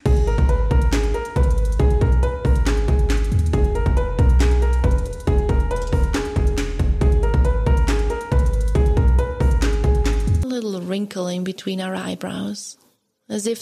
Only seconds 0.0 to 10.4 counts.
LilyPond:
<<
  \new Staff \with { instrumentName = "Grand piano" } { \time 4/4 \key gis \minor \tempo 4 = 138 gis'8 ais'8 b'8 ais'8 gis'8 ais'8 b'4 | gis'8 ais'8 b'8 ais'8 gis'8 gis'4. | gis'8 ais'8 b'8 ais'8 gis'8 ais'8 b'4 | gis'8 ais'8 b'8 ais'8 gis'8 gis'4. |
gis'8 ais'8 b'8 ais'8 gis'8 ais'8 b'4 | gis'8 ais'8 b'8 ais'8 gis'8 gis'4. | }
  \new Staff \with { instrumentName = "808-style bass" } { \clef bass \time 4/4 \key gis \minor gis,,8. gis,,8. gis,,4 r8 gis,,4 | gis,,8 b,,8 r8 gis,,4 gis,,4 dis,8 | e,,8 gis,,16 e,,8. b,,4. e,,8 r8 | e,,8 e,,4 e,,8 r8 e,,4 e,,8 |
gis,,8. gis,,8. gis,,4 r8 gis,,4 | gis,,8 b,,8 r8 gis,,4 gis,,4 dis,8 | }
  \new DrumStaff \with { instrumentName = "Drums" } \drummode { \time 4/4 <cymc hh bd>16 hh16 hh16 <hh bd>16 hh8 <hh bd>16 hh16 <hc hh sn>16 hh16 hh16 hh16 \tuplet 3/2 { <hh bd>16 hh16 hh16 hh16 hh16 hh16 } | <hh bd>16 hh16 <hh bd>16 hh16 hh8 <hho bd>16 hh16 <hc hh sn>16 hh16 <hh bd>16 hh16 \tuplet 3/2 { <hc hh sn>16 hh16 hh16 hh16 hh16 hh16 } | <hh bd>16 hh16 hh16 <hh bd>16 hh8 <hh bd>16 hh16 <hc hh sn>16 hh16 hh16 hh16 \tuplet 3/2 { <hh bd>16 hh16 hh16 hh16 hh16 hh16 } | <hh bd>16 hh16 <hh bd>16 hh16 hh32 hh32 hh32 hh32 <hho bd>16 hh16 <hc hh sn>16 hh16 <hh bd>16 hh16 <hc hh sn>8 <hh bd>8 |
<hh bd>16 hh16 hh16 <hh bd>16 hh8 <hh bd>16 hh16 <hc hh sn>16 hh16 hh16 hh16 \tuplet 3/2 { <hh bd>16 hh16 hh16 hh16 hh16 hh16 } | <hh bd>16 hh16 <hh bd>16 hh16 hh8 <hho bd>16 hh16 <hc hh sn>16 hh16 <hh bd>16 hh16 \tuplet 3/2 { <hc hh sn>16 hh16 hh16 hh16 hh16 r16 } | }
>>